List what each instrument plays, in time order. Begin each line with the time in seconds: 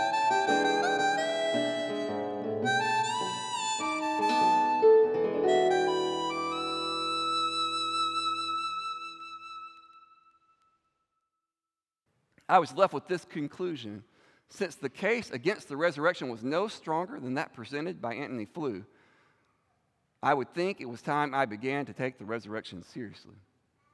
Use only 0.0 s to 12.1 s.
Already playing: steel-string acoustic guitar E3 C#4 E4, harmonica G5
0.13 harmonica A5
0.31 steel-string acoustic guitar G4, harmonica G5
0.47 steel-string acoustic guitar E2 E3 G#3 D4 G#4, harmonica G5
0.64 harmonica G5
0.82 harmonica G5
0.98 steel-string acoustic guitar E3, harmonica G5
1.18 harmonica E5
1.54 steel-string acoustic guitar B2 D4
1.89 steel-string acoustic guitar G#3
2.08 steel-string acoustic guitar G#2
2.44 steel-string acoustic guitar A2
2.62 steel-string acoustic guitar B2, harmonica G5
2.81 harmonica A5
3.03 harmonica B5
3.21 steel-string acoustic guitar F#3
3.61 harmonica A5
3.79 steel-string acoustic guitar F#2 D#4, harmonica D6
4.01 harmonica A5
4.19 steel-string acoustic guitar G#3, harmonica A5
4.29 steel-string acoustic guitar B3
4.41 steel-string acoustic guitar F#3
4.82 steel-string acoustic guitar A4
5.03 steel-string acoustic guitar E2
5.14 steel-string acoustic guitar E3
5.24 steel-string acoustic guitar G#3
5.33 steel-string acoustic guitar D4
5.43 steel-string acoustic guitar F#4
5.48 harmonica E5
5.71 harmonica G5
5.89 harmonica B5
6.32 harmonica D6
6.54 harmonica E6